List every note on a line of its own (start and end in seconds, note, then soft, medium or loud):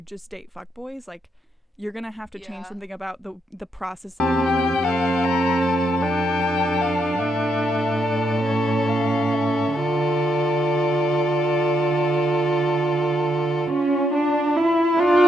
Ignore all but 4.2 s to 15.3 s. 4.20 4.83 E2 medium
4.20 4.84 C4 medium
4.20 4.86 G4 medium
4.20 4.46 A5 medium
4.46 4.86 G5 medium
4.84 7.20 F2 soft
4.84 6.03 C4 medium
4.84 6.02 A4 soft
4.84 5.26 F5 medium
5.24 5.64 A#5 medium
5.62 6.04 A5 medium
6.01 8.43 D4 soft
6.01 7.18 A4 soft
6.01 6.82 G5 medium
6.81 7.21 F5 medium
7.19 9.76 A2 soft
7.19 9.73 A4 soft
7.19 8.04 E5 medium
8.02 8.44 D5 medium
8.44 9.77 C#4 soft
8.44 8.90 C#5 medium
8.89 9.35 F5 medium
9.34 9.78 E5 soft
9.76 13.67 D3 soft
9.76 14.79 F4 soft
9.76 13.67 A4 soft
9.76 13.71 D5 medium
13.70 14.10 C#4 medium
13.70 14.11 C#4 medium
13.70 14.16 C#4 medium
14.13 14.58 D4 medium
14.13 14.61 D4 medium
14.57 15.01 E4 medium
14.57 15.02 E4 medium
14.99 15.28 D4 medium
14.99 15.28 F4 medium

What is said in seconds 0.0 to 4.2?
just date fuckboys, like you're gonna have to change something about the the process